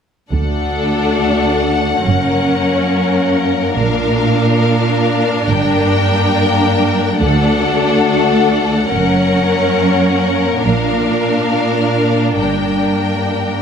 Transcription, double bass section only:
0.32 0.72 D2 soft
2.06 2.46 F#1 soft
3.78 4.18 A#1 medium
5.49 5.89 G1 medium
7.21 7.60 D2 medium
8.92 9.32 F#1 soft
10.65 11.05 A#1 soft
12.40 12.82 G1 soft

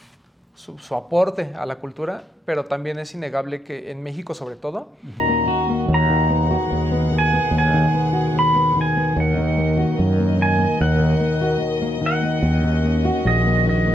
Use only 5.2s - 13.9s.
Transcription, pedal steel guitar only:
5.20 5.66 A#5 medium
5.94 7.18 A#5 medium
7.18 7.57 G#5 medium
7.58 8.38 G#5 medium
8.39 8.79 B5 loud
8.81 9.20 G#5 medium
9.20 9.96 F#5 medium
10.42 10.81 G#5 medium
10.81 11.58 F#5 medium
12.06 13.23 F#5 loud
13.27 13.68 D#5 medium
13.69 13.94 D#5 medium

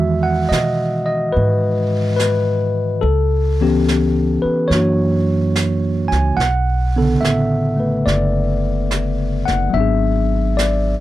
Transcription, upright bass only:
0.00 0.47 E2 medium
0.51 1.31 B2 medium
1.36 2.99 G#2 medium
3.03 4.40 C#2 medium
4.44 muted upright bass stroke soft
4.70 6.08 F#2 medium
6.12 6.36 C#2 medium
6.37 7.18 B1 medium
7.22 8.02 A1 medium
8.06 9.44 F#1 medium
9.48 9.72 F#1 medium
9.74 11.00 G#1 medium

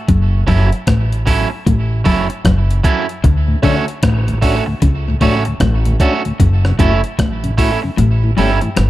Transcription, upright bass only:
0.09 0.43 F#1 loud
0.48 0.69 F#1 loud
0.88 1.43 A1 medium
1.67 2.01 A1 medium
2.06 2.27 F#1 medium
2.45 2.79 F#1 medium
3.25 3.58 D2 medium
3.64 3.85 D2 medium
4.04 4.58 A1 medium
4.83 5.16 C#2 medium
5.21 5.42 A1 medium
5.61 5.95 A1 loud
6.40 6.74 F#1 medium
6.80 7.00 F#1 medium
7.19 7.74 A1 medium
7.98 8.32 A1 loud
8.38 8.58 G1 medium
8.77 8.90 G1 medium

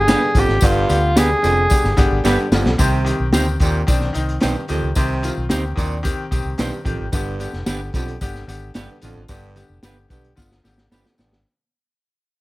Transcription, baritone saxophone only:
0.08 0.30 G2 medium
0.36 0.57 F2 medium
0.62 1.00 G2 loud
1.44 1.65 F2 medium
2.25 2.46 G2 medium
2.52 2.74 F2 medium
2.80 3.17 C3 medium
3.61 3.82 A#2 medium
4.42 4.64 G2 medium
4.69 4.91 F2 medium
4.96 5.34 C3 loud
5.77 5.99 A#2 medium
6.58 6.80 G2 medium
6.85 7.07 F2 medium
7.12 7.50 G2 medium
7.94 8.16 F2 medium
8.75 8.97 G2 medium
9.02 9.24 F2 medium
9.29 9.67 G2 loud
10.10 10.32 G2 medium
10.92 11.13 F2 medium
11.18 11.40 G2 medium

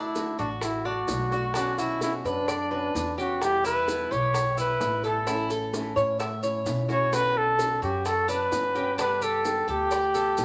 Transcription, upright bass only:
0.39 1.05 A1 medium
1.09 2.19 B1 medium
2.24 2.90 F#2 medium
2.95 4.05 E2 medium
4.11 4.77 B1 medium
4.81 5.90 A1 medium
5.96 6.62 A2 medium
6.66 7.76 B1 medium
7.82 8.48 F#2 medium
8.51 9.61 G2 medium
9.68 10.33 D2 medium
10.38 10.44 A1 medium

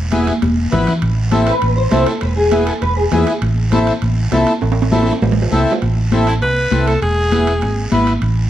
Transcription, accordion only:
0.12 0.33 B3 medium
0.12 0.33 E4 medium
0.12 0.33 G#4 medium
0.72 0.93 B3 medium
0.72 0.93 E4 medium
0.72 0.93 B4 medium
1.31 1.53 C4 medium
1.31 1.53 E4 medium
1.31 1.53 A4 medium
1.91 2.12 C4 medium
1.91 2.13 E4 medium
1.91 2.13 A4 medium
2.51 2.73 B3 medium
2.51 2.73 E4 medium
2.51 2.73 G#4 medium
3.11 3.33 B3 medium
3.11 3.33 E4 medium
3.11 3.33 G#4 medium
3.72 3.93 C4 medium
3.72 3.93 E4 medium
3.72 3.93 A4 medium
4.31 4.53 C4 medium
4.31 4.53 E4 medium
4.31 4.53 A4 loud
4.91 5.13 C4 medium
4.91 5.13 E4 medium
4.91 5.13 A4 medium
5.52 5.73 C4 medium
5.52 5.73 E4 medium
5.52 5.73 A4 medium
6.12 6.33 C4 medium
6.12 6.33 E4 medium
6.12 6.34 A4 medium
6.72 6.93 C4 medium
6.72 6.93 E4 medium
6.72 6.93 A4 medium
7.31 7.53 B3 medium
7.31 7.53 E4 medium
7.31 7.53 G#4 medium
7.92 8.13 B3 medium
7.92 8.13 E4 medium
7.92 8.13 B4 medium

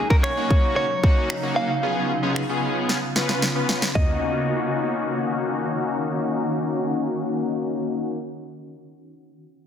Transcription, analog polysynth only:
0.10 0.30 A#3 medium
0.10 0.30 C#4 medium
0.10 0.30 D#4 medium
0.10 0.30 F#4 medium
0.37 0.85 A#3 medium
0.37 0.85 C#4 medium
0.37 0.85 D#4 medium
0.37 0.85 F#4 medium
1.03 1.32 A#3 medium
1.03 1.32 C#4 medium
1.03 1.32 D#4 medium
1.03 1.32 F#4 medium
1.43 1.72 A#3 medium
1.43 1.72 C#4 medium
1.43 1.72 D#4 medium
1.43 1.72 F#4 medium
1.83 2.12 B3 medium
1.83 2.12 C#4 medium
1.83 2.12 F4 medium
1.83 2.12 G#4 medium
2.23 2.42 B3 medium
2.23 2.42 C#4 medium
2.23 2.42 F4 medium
2.23 2.42 G#4 loud
2.49 2.97 B3 medium
2.49 2.97 C#4 medium
2.49 2.97 F4 medium
2.49 2.98 G#4 loud
3.16 3.45 B3 medium
3.16 3.45 C#4 medium
3.16 3.45 F4 medium
3.16 3.45 B4 loud
3.55 3.84 B3 medium
3.55 3.84 C#4 medium
3.55 3.84 F4 medium
3.55 3.85 B4 medium
3.95 8.18 A#3 medium
3.95 8.18 C#4 medium
3.95 8.18 D#4 medium
3.95 8.18 F#4 medium

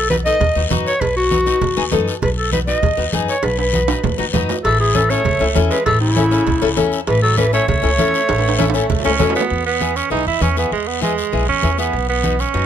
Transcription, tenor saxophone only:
4.65 4.79 E3 medium
4.79 4.95 E3 medium
4.95 5.12 E3 medium
5.10 5.56 A3 medium
5.70 5.85 G#3 medium
5.86 6.00 E3 medium
6.00 6.88 C#3 medium
7.07 7.22 E3 medium
7.22 7.36 F#3 medium
7.37 7.52 E3 medium
7.54 7.68 A3 medium
7.68 9.01 A3 medium
9.05 9.34 C#4 medium
9.36 9.64 B3 medium
9.66 9.98 B3 medium
9.96 10.11 C#4 medium
10.11 10.26 D#4 medium
10.27 10.44 E4 medium
10.42 10.57 C#4 medium
10.58 10.72 B3 medium
10.72 10.89 G#3 medium
10.88 11.02 B3 medium
11.03 11.45 G#3 medium
11.49 11.77 C#4 medium
11.79 12.07 B3 medium
12.09 12.41 B3 medium
12.40 12.65 C#4 medium

